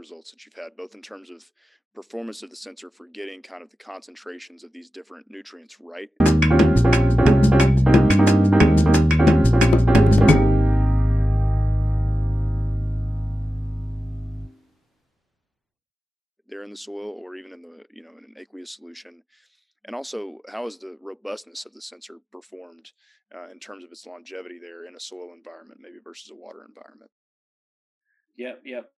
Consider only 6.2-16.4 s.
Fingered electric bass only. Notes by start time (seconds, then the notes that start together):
Already playing: D#2
6.76 A#1
7.25 C2
8.10 G2
8.61 D#2
9.44 A#1
9.94 G#1
10.28 G#1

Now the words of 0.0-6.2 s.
results that you've had, both in terms of performance of the sensor for getting kind of the concentrations of these different nutrients right